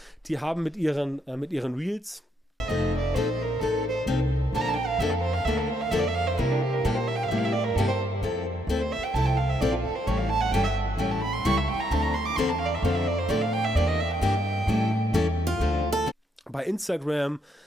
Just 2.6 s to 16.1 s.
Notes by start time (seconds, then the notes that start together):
2.68 F1 F3 C4 D#4 A4 D#5
2.98 D5
3.14 A#1 F3 C4 D#4 A4 C5
3.42 A#4
3.60 A1 F3 C4 D#4 A4
3.89 C5
4.06 C2 F3 C4 D#4 A4
4.53 A#1 D3 F3 A#3 D4 A4 A5
4.61 A#5
4.68 A5
4.74 G5
4.87 F5
4.99 F2 D3 F3 A#3 D4 A4 E5
5.10 A4
5.20 C5
5.33 F5
5.45 D2 D3 F3 A#3 A4 E5
5.49 D4
5.58 A4
5.68 C5
5.81 F5
5.91 F2 D3 F3 A#3 D4 A4 E5
5.99 D5
6.07 E5
6.14 F5
6.27 C5
6.38 C3 G3 A#3 E4 G4 A#4
6.51 D4
6.62 G4
6.73 A#4
6.85 A#2 C3 G3 A#3 E4 G4 A4
6.95 C5
7.07 E5
7.16 G5
7.23 F5
7.28 A2 C3 G3 E5
7.32 A#3 E4 G4
7.38 F5
7.45 E5
7.52 D5
7.64 A#4
7.76 G2 C3 G3 A#3 E4 G4 A4
7.88 C5
8.22 F2 F3 C4 E4 A4
8.67 D2 F3 C4 E4 A4
8.79 C5
8.92 E5
8.98 muted upright bass stroke
9.03 G5
9.14 C2 F3 C4 E4 A4 A5
9.26 G5
9.37 F5
9.49 E5
9.61 A#1 F3 C4 E4 A4 D5
9.72 F4
9.82 A4
9.90 muted upright bass stroke
9.95 C5
10.07 A1 E3 G3 C#4 E4 A4 C#5
10.18 F5
10.29 A5
10.41 F#5
10.52 G1 E3 G3 C#4 E4 A4 G5
10.63 E5
10.97 A1 E3 G3 C#4 E4 A4 G5
11.11 A5
11.21 B5
11.33 C6
11.45 C#2 E3 G3 C#4 E4 A4 C#6
11.57 E5
11.68 G5
11.74 muted upright bass stroke
11.80 A#5
11.91 D2 D3 F3 C4 D4 A4 A5
12.02 A#5
12.14 C6
12.25 D6
12.36 E2 D3 F3 C4 D4 A4 C6
12.49 A5
12.59 F5
12.66 D5
12.74 E5
12.82 F2 D3 F3 C4 D4 A4 F5
12.95 E5
13.07 D5
13.19 C5
13.29 A2 D3 F3 C4 D4 A4 D5
13.41 F5
13.53 G5
13.64 E5
13.75 E2 E3 A#3 D4 G4 D5
13.88 D#5
14.00 E5
14.11 G5
14.21 G2 E3 A#3 D4 G4
14.67 A2 E3 G3 C#4 E4 A4
15.13 E2 E3 G3 C#4 E4 A4
15.47 F4
15.60 D2 D3 F3 C4 D4 A4
15.92 A4
16.06 D3 F3 C4 D4 A4